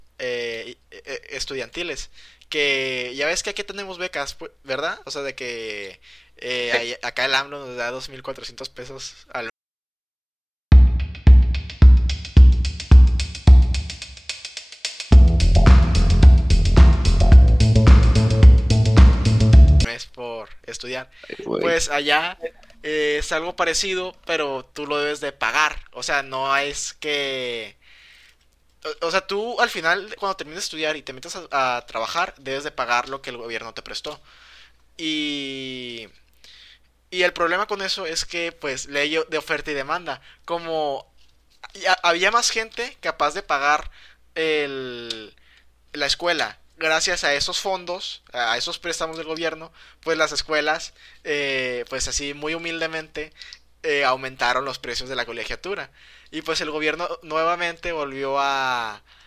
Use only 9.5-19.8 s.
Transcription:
10.72 kick loud
10.72 closed hi-hat soft
10.87 closed hi-hat soft
11.00 closed hi-hat medium
11.15 closed hi-hat soft
11.27 kick loud
11.27 closed hi-hat soft
11.42 closed hi-hat soft
11.55 closed hi-hat medium
11.70 closed hi-hat soft
11.82 kick loud
11.82 closed hi-hat soft
11.97 closed hi-hat soft
12.09 closed hi-hat medium
12.25 closed hi-hat soft
12.37 kick loud
12.37 closed hi-hat soft
12.52 closed hi-hat soft
12.65 closed hi-hat medium
12.80 closed hi-hat medium
12.91 kick loud
12.91 closed hi-hat soft
13.07 closed hi-hat soft
13.20 closed hi-hat medium
13.35 closed hi-hat soft
13.47 kick loud
13.47 closed hi-hat soft
13.62 closed hi-hat soft
13.74 closed hi-hat medium
13.90 closed hi-hat soft
14.02 closed hi-hat soft
14.17 closed hi-hat soft
14.29 closed hi-hat medium
14.45 closed hi-hat soft
14.57 closed hi-hat soft
14.72 closed hi-hat soft
14.85 closed hi-hat medium
15.00 closed hi-hat medium
15.12 15.34 E2 medium
15.12 kick medium
15.12 closed hi-hat medium
15.28 closed hi-hat soft
15.40 15.51 E1 medium
15.40 open hi-hat loud
15.55 15.64 E1 medium
15.55 closed hi-hat soft
15.67 15.89 E2 medium
15.67 kick loud
15.67 snare loud
15.67 closed hi-hat soft
15.83 closed hi-hat soft
15.95 16.06 E1 medium
15.95 open hi-hat loud
16.10 16.19 E1 medium
16.10 closed hi-hat soft
16.23 16.34 E2 medium
16.23 kick loud
16.23 closed hi-hat medium
16.38 closed hi-hat soft
16.50 16.61 E1 medium
16.50 open hi-hat loud
16.65 16.74 E1 medium
16.65 closed hi-hat medium
16.77 16.89 E2 medium
16.77 kick loud
16.77 snare loud
16.77 closed hi-hat medium
16.93 closed hi-hat soft
17.05 17.16 E1 medium
17.05 open hi-hat medium
17.20 17.29 E1 medium
17.20 closed hi-hat medium
17.32 17.54 A1 medium
17.32 kick loud
17.32 closed hi-hat soft
17.48 closed hi-hat soft
17.60 17.72 A2 medium
17.60 open hi-hat loud
17.75 17.85 A2 medium
17.75 closed hi-hat medium
17.87 18.09 A1 medium
17.87 kick loud
17.87 snare loud
17.87 closed hi-hat medium
18.03 open hi-hat medium
18.15 18.27 A2 medium
18.15 open hi-hat loud
18.30 18.40 A2 medium
18.30 closed hi-hat medium
18.43 18.54 A1 medium
18.43 kick loud
18.43 closed hi-hat medium
18.58 closed hi-hat soft
18.70 18.82 A2 medium
18.70 open hi-hat loud
18.85 18.95 A2 medium
18.85 closed hi-hat medium
18.97 19.09 A1 medium
18.97 kick loud
18.97 snare loud
18.97 closed hi-hat medium
19.13 closed hi-hat soft
19.25 19.37 A2 medium
19.25 open hi-hat medium
19.40 19.50 A2 medium
19.40 closed hi-hat medium
19.53 19.74 D2 loud
19.53 kick loud
19.53 closed hi-hat soft
19.68 closed hi-hat soft
19.80 19.85 A1 medium
19.80 open hi-hat loud

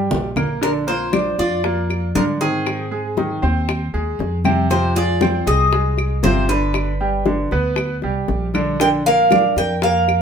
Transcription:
0.00 0.27 G3 medium
0.00 0.27 G4 medium
0.11 1.32 A#1 medium
0.11 high bongo medium
0.11 low conga medium
0.36 0.57 A#3 medium
0.36 0.57 A#4 medium
0.36 low bongo medium
0.36 low conga medium
0.36 claves medium
0.61 0.83 D3 medium
0.61 0.83 D4 medium
0.61 0.70 D4 medium
0.61 0.70 A#4 medium
0.61 high bongo medium
0.61 high conga soft
0.87 1.08 A#3 medium
0.87 1.36 F4 medium
0.87 1.08 A#4 medium
0.87 1.35 C5 medium
0.87 high conga soft
1.12 1.55 D4 medium
1.12 1.55 D5 medium
1.12 high bongo medium
1.12 high conga medium
1.12 claves medium
1.39 2.11 F2 medium
1.39 2.11 F4 medium
1.39 2.12 D5 medium
1.39 high bongo soft
1.39 high conga soft
1.64 2.06 A#3 medium
1.64 2.06 A#4 medium
1.64 high bongo medium
1.64 high conga soft
1.90 high bongo soft
1.90 high conga soft
1.90 claves medium
2.15 3.36 G#2 medium
2.15 2.36 D3 medium
2.15 2.36 D4 medium
2.15 2.23 D4 medium
2.15 2.22 A#4 medium
2.15 high bongo soft
2.15 low bongo medium
2.15 high conga medium
2.41 2.83 D#3 medium
2.41 3.39 C4 medium
2.41 2.83 D#4 medium
2.41 3.39 G#4 medium
2.41 high bongo soft
2.41 high conga soft
2.66 high bongo medium
2.66 high conga soft
2.66 claves medium
2.91 3.12 G#3 medium
2.91 3.13 G#4 medium
2.91 high conga soft
3.17 3.38 D#3 medium
3.17 3.39 D#4 medium
3.17 high bongo medium
3.17 high conga medium
3.42 3.90 D#2 medium
3.42 3.84 C4 medium
3.42 3.85 C5 medium
3.42 high bongo soft
3.42 high conga soft
3.69 high bongo medium
3.69 high conga soft
3.69 claves medium
3.94 4.18 D#2 medium
3.94 4.36 G#3 medium
3.94 4.36 G#4 medium
3.94 high bongo soft
3.94 high conga soft
4.19 5.41 F2 medium
4.19 high bongo soft
4.19 low bongo medium
4.19 high conga soft
4.44 4.66 C3 medium
4.44 4.66 C4 medium
4.44 high bongo soft
4.44 high conga medium
4.44 claves medium
4.70 4.91 C3 medium
4.70 4.92 C4 medium
4.70 4.94 F4 medium
4.70 4.96 C5 medium
4.70 high bongo medium
4.96 5.17 G#3 medium
4.96 5.43 F4 medium
4.96 5.17 G#4 medium
4.96 5.47 D5 loud
4.96 high conga soft
5.21 5.64 C4 medium
5.21 5.64 C5 medium
5.21 high bongo medium
5.21 high conga medium
5.21 claves medium
5.47 6.20 C2 medium
5.47 6.20 G#4 medium
5.47 6.20 D#5 medium
5.47 high bongo soft
5.47 high conga soft
5.73 6.15 G#3 medium
5.73 6.15 G#4 medium
5.73 high bongo medium
5.73 high conga soft
5.98 high bongo soft
5.98 high conga soft
5.98 claves medium
6.23 7.45 G1 medium
6.23 6.45 C3 medium
6.23 6.45 C4 medium
6.23 6.48 F4 medium
6.23 6.50 C5 medium
6.23 high bongo soft
6.23 low bongo medium
6.23 high conga medium
6.49 6.91 D3 medium
6.49 6.91 D4 medium
6.49 7.48 D4 medium
6.49 7.48 B4 medium
6.49 high bongo soft
6.49 high conga soft
6.74 high bongo medium
6.74 high conga soft
6.74 claves medium
7.00 7.22 G3 medium
7.00 7.22 G4 medium
7.00 high conga soft
7.26 7.47 D3 medium
7.26 7.47 D4 medium
7.26 high bongo medium
7.26 high conga medium
7.51 7.99 D2 medium
7.51 7.94 B3 medium
7.51 7.94 B4 medium
7.51 high bongo soft
7.51 high conga soft
7.76 high bongo medium
7.76 high conga soft
7.76 claves medium
8.02 8.27 C2 medium
8.02 8.45 G3 medium
8.02 8.45 G4 medium
8.02 high bongo soft
8.02 high conga soft
8.28 9.50 A#1 medium
8.28 high bongo soft
8.28 low bongo medium
8.28 high conga soft
8.54 8.75 D3 medium
8.54 8.75 D4 medium
8.54 high bongo soft
8.54 high conga medium
8.54 claves medium
8.80 9.01 D3 medium
8.80 9.01 D4 medium
8.80 8.87 A#4 medium
8.80 8.88 G5 loud
8.80 high bongo medium
9.06 9.27 A#3 medium
9.06 9.27 A#4 medium
9.06 9.54 A#4 medium
9.06 9.53 F5 medium
9.06 high conga soft
9.31 9.73 D4 medium
9.31 9.73 D5 medium
9.31 high bongo medium
9.31 high conga medium
9.31 claves medium
9.56 10.21 F2 medium
9.56 9.81 A#4 medium
9.56 9.83 G5 medium
9.56 high bongo soft
9.56 high conga soft
9.82 10.21 A#3 medium
9.82 10.21 A#4 medium
9.82 10.21 F5 medium
9.82 high bongo medium
9.82 high conga soft
10.08 high bongo soft
10.08 high conga soft
10.08 claves medium

